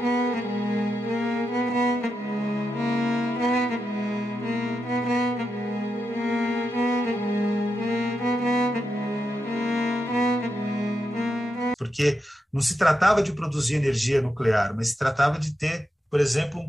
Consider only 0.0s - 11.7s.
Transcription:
0, 0, Header, 1, 3, 480
1, 0, Start_track
1, 0, Key_signature, 5, "minor"
1, 0, Tempo, 419580
1, 43, Time_signature, 4, 2, 24, 8
1, 13432, End_track
2, 0, Start_track
2, 0, Title_t, "Cello"
2, 0, Program_c, 0, 42
2, 42, Note_on_c, 0, 59, 97
2, 381, Note_off_c, 0, 59, 0
2, 402, Note_on_c, 0, 58, 72
2, 501, Note_off_c, 0, 58, 0
2, 525, Note_on_c, 0, 56, 94
2, 1201, Note_off_c, 0, 56, 0
2, 1242, Note_on_c, 0, 58, 86
2, 1694, Note_off_c, 0, 58, 0
2, 1724, Note_on_c, 0, 59, 89
2, 1920, Note_off_c, 0, 59, 0
2, 1964, Note_on_c, 0, 59, 119
2, 2303, Note_off_c, 0, 59, 0
2, 2326, Note_on_c, 0, 58, 67
2, 2423, Note_off_c, 0, 58, 0
2, 2443, Note_on_c, 0, 56, 88
2, 3120, Note_off_c, 0, 56, 0
2, 3164, Note_on_c, 0, 58, 86
2, 3841, Note_off_c, 0, 58, 0
2, 3887, Note_on_c, 0, 59, 107
2, 4224, Note_off_c, 0, 59, 0
2, 4243, Note_on_c, 0, 58, 72
2, 4342, Note_off_c, 0, 58, 0
2, 4363, Note_on_c, 0, 56, 92
2, 5040, Note_off_c, 0, 56, 0
2, 5085, Note_on_c, 0, 58, 78
2, 5536, Note_off_c, 0, 58, 0
2, 5565, Note_on_c, 0, 59, 89
2, 5761, Note_off_c, 0, 59, 0
2, 5802, Note_on_c, 0, 59, 114
2, 6141, Note_off_c, 0, 59, 0
2, 6163, Note_on_c, 0, 58, 66
2, 6261, Note_off_c, 0, 58, 0
2, 6284, Note_on_c, 0, 56, 85
2, 6961, Note_off_c, 0, 56, 0
2, 7005, Note_on_c, 0, 58, 83
2, 7681, Note_off_c, 0, 58, 0
2, 7722, Note_on_c, 0, 59, 98
2, 8061, Note_off_c, 0, 59, 0
2, 8082, Note_on_c, 0, 58, 70
2, 8181, Note_off_c, 0, 58, 0
2, 8206, Note_on_c, 0, 56, 92
2, 8882, Note_off_c, 0, 56, 0
2, 8923, Note_on_c, 0, 58, 84
2, 9375, Note_off_c, 0, 58, 0
2, 9404, Note_on_c, 0, 59, 91
2, 9600, Note_off_c, 0, 59, 0
2, 9645, Note_on_c, 0, 59, 114
2, 9983, Note_off_c, 0, 59, 0
2, 10006, Note_on_c, 0, 58, 71
2, 10103, Note_off_c, 0, 58, 0
2, 10124, Note_on_c, 0, 56, 91
2, 10801, Note_off_c, 0, 56, 0
2, 10844, Note_on_c, 0, 58, 87
2, 11521, Note_off_c, 0, 58, 0
2, 11568, Note_on_c, 0, 59, 108
2, 11904, Note_off_c, 0, 59, 0
2, 11925, Note_on_c, 0, 58, 69
2, 12023, Note_off_c, 0, 58, 0
2, 12044, Note_on_c, 0, 56, 96
2, 12721, Note_off_c, 0, 56, 0
2, 12766, Note_on_c, 0, 58, 77
2, 13216, Note_off_c, 0, 58, 0
2, 13246, Note_on_c, 0, 59, 88
2, 13432, Note_off_c, 0, 59, 0
2, 13432, End_track
3, 0, Start_track
3, 0, Title_t, "String section"
3, 0, Program_c, 1, 48
3, 0, Note_on_c, 1, 47, 84
3, 0, Note_on_c, 1, 68, 90
3, 0, Note_on_c, 1, 70, 73
3, 1926, Note_off_c, 1, 47, 0
3, 1926, Note_off_c, 1, 68, 0
3, 1926, Note_off_c, 1, 70, 0
3, 1965, Note_on_c, 1, 49, 79
3, 1966, Note_on_c, 1, 56, 75
3, 1966, Note_on_c, 1, 64, 89
3, 3865, Note_off_c, 1, 49, 0
3, 3866, Note_off_c, 1, 56, 0
3, 3883, Note_on_c, 1, 56, 72
3, 3884, Note_on_c, 1, 47, 80
3, 5766, Note_off_c, 1, 64, 0
3, 5784, Note_off_c, 1, 56, 0
3, 5803, Note_on_c, 1, 68, 90
3, 5804, Note_on_c, 1, 70, 74
3, 9598, Note_off_c, 1, 47, 0
3, 9605, Note_off_c, 1, 68, 0
3, 9605, Note_off_c, 1, 70, 0
3, 9644, Note_on_c, 1, 56, 75
3, 9645, Note_on_c, 1, 49, 80
3, 9645, Note_on_c, 1, 64, 89
3, 11545, Note_off_c, 1, 49, 0
3, 11545, Note_off_c, 1, 56, 0
3, 11564, Note_on_c, 1, 47, 82
3, 11564, Note_on_c, 1, 56, 74
3, 13432, Note_off_c, 1, 47, 0
3, 13432, Note_off_c, 1, 56, 0
3, 13432, Note_off_c, 1, 64, 0
3, 13432, End_track
0, 0, End_of_file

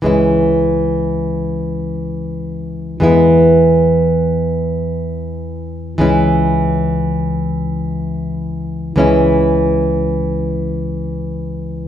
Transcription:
0, 0, Header, 1, 3, 480
1, 0, Start_track
1, 0, Key_signature, 4, "minor"
1, 0, Tempo, 500000
1, 11401, End_track
2, 0, Start_track
2, 0, Title_t, "Nylon-string guitar"
2, 0, Program_c, 0, 24
2, 19, Note_on_c, 0, 52, 55
2, 35, Note_on_c, 0, 56, 51
2, 49, Note_on_c, 0, 61, 45
2, 58, Note_on_c, 0, 64, 67
2, 2849, Note_off_c, 0, 52, 0
2, 2856, Note_off_c, 0, 56, 0
2, 2863, Note_off_c, 0, 61, 0
2, 2868, Note_off_c, 0, 64, 0
2, 2880, Note_on_c, 0, 52, 63
2, 2890, Note_on_c, 0, 56, 54
2, 2899, Note_on_c, 0, 59, 45
2, 2913, Note_on_c, 0, 64, 66
2, 5707, Note_off_c, 0, 52, 0
2, 5712, Note_off_c, 0, 56, 0
2, 5717, Note_off_c, 0, 59, 0
2, 5723, Note_off_c, 0, 64, 0
2, 5741, Note_on_c, 0, 52, 66
2, 5753, Note_on_c, 0, 56, 59
2, 5764, Note_on_c, 0, 61, 51
2, 5772, Note_on_c, 0, 64, 74
2, 8565, Note_off_c, 0, 52, 0
2, 8571, Note_off_c, 0, 56, 0
2, 8577, Note_off_c, 0, 61, 0
2, 8581, Note_off_c, 0, 64, 0
2, 8599, Note_on_c, 0, 52, 60
2, 8612, Note_on_c, 0, 56, 55
2, 8619, Note_on_c, 0, 61, 64
2, 8635, Note_on_c, 0, 64, 67
2, 11401, Note_off_c, 0, 52, 0
2, 11401, Note_off_c, 0, 56, 0
2, 11401, Note_off_c, 0, 61, 0
2, 11401, Note_off_c, 0, 64, 0
2, 11401, End_track
3, 0, Start_track
3, 0, Title_t, "Fingered electric bass"
3, 0, Program_c, 1, 33
3, 41, Note_on_c, 1, 37, 43
3, 2859, Note_off_c, 1, 37, 0
3, 2891, Note_on_c, 1, 40, 52
3, 5713, Note_off_c, 1, 40, 0
3, 5749, Note_on_c, 1, 37, 52
3, 8569, Note_off_c, 1, 37, 0
3, 8601, Note_on_c, 1, 37, 46
3, 11401, Note_off_c, 1, 37, 0
3, 11401, End_track
0, 0, End_of_file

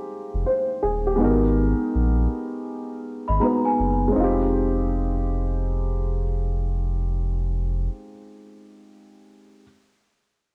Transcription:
0, 0, Header, 1, 4, 480
1, 0, Start_track
1, 0, Tempo, 740741
1, 772, Time_signature, 4, 2, 24, 8
1, 6834, End_track
2, 0, Start_track
2, 0, Title_t, "Celesta"
2, 0, Program_c, 0, 8
2, 2124, Note_on_c, 0, 83, 72
2, 2129, Note_on_c, 0, 75, 58
2, 2206, Note_off_c, 0, 83, 0
2, 2209, Note_off_c, 0, 75, 0
2, 2212, Note_on_c, 0, 82, 75
2, 2359, Note_off_c, 0, 82, 0
2, 2367, Note_on_c, 0, 80, 69
2, 2373, Note_on_c, 0, 71, 57
2, 2676, Note_off_c, 0, 80, 0
2, 2679, Note_off_c, 0, 71, 0
2, 6834, End_track
3, 0, Start_track
3, 0, Title_t, "Upright piano"
3, 0, Program_c, 1, 0
3, 0, Control_c, 1, 64, 127
3, 0, Note_on_c, 1, 56, 68
3, 0, Note_on_c, 1, 60, 62
3, 0, Note_on_c, 1, 63, 62
3, 0, Note_on_c, 1, 65, 63
3, 0, Note_on_c, 1, 67, 77
3, 284, Note_off_c, 1, 67, 0
3, 301, Note_on_c, 1, 72, 64
3, 525, Note_off_c, 1, 72, 0
3, 535, Note_on_c, 1, 68, 69
3, 681, Note_off_c, 1, 68, 0
3, 691, Note_on_c, 1, 67, 67
3, 740, Note_off_c, 1, 56, 0
3, 744, Note_off_c, 1, 60, 0
3, 750, Note_on_c, 1, 56, 67
3, 751, Note_off_c, 1, 63, 0
3, 756, Note_off_c, 1, 65, 0
3, 762, Note_on_c, 1, 59, 65
3, 774, Note_on_c, 1, 63, 60
3, 781, Control_c, 1, 64, 0
3, 786, Note_on_c, 1, 66, 60
3, 802, Note_on_c, 1, 70, 71
3, 909, Control_c, 1, 64, 127
3, 917, Note_off_c, 1, 67, 0
3, 2175, Note_off_c, 1, 56, 0
3, 2181, Note_off_c, 1, 59, 0
3, 2187, Note_off_c, 1, 63, 0
3, 2193, Note_off_c, 1, 66, 0
3, 2201, Note_off_c, 1, 70, 0
3, 2203, Note_on_c, 1, 56, 51
3, 2210, Note_on_c, 1, 59, 48
3, 2216, Note_on_c, 1, 63, 48
3, 2223, Note_on_c, 1, 66, 45
3, 2230, Note_on_c, 1, 71, 56
3, 2633, Note_off_c, 1, 56, 0
3, 2642, Note_on_c, 1, 56, 71
3, 2666, Note_on_c, 1, 60, 66
3, 2682, Note_off_c, 1, 63, 0
3, 2691, Note_off_c, 1, 59, 0
3, 2692, Note_on_c, 1, 63, 67
3, 2698, Note_off_c, 1, 66, 0
3, 2701, Note_off_c, 1, 71, 0
3, 2701, Control_c, 1, 64, 0
3, 2721, Note_on_c, 1, 65, 60
3, 2746, Note_on_c, 1, 67, 72
3, 2830, Control_c, 1, 64, 127
3, 5205, Note_off_c, 1, 56, 0
3, 5229, Note_off_c, 1, 60, 0
3, 5255, Note_off_c, 1, 63, 0
3, 5284, Note_off_c, 1, 65, 0
3, 5309, Note_off_c, 1, 67, 0
3, 6241, Control_c, 1, 64, 0
3, 6834, End_track
4, 0, Start_track
4, 0, Title_t, "Sub bass"
4, 0, Program_c, 2, 38
4, 222, Note_on_c, 2, 29, 84
4, 291, Note_off_c, 2, 29, 0
4, 542, Note_on_c, 2, 27, 92
4, 783, Note_on_c, 2, 32, 107
4, 792, Note_off_c, 2, 27, 0
4, 1127, Note_off_c, 2, 32, 0
4, 1265, Note_on_c, 2, 34, 92
4, 1472, Note_off_c, 2, 34, 0
4, 2133, Note_on_c, 2, 32, 86
4, 2206, Note_off_c, 2, 32, 0
4, 2461, Note_on_c, 2, 30, 84
4, 2670, Note_off_c, 2, 30, 0
4, 2703, Note_on_c, 2, 29, 98
4, 5110, Note_off_c, 2, 29, 0
4, 6834, End_track
0, 0, End_of_file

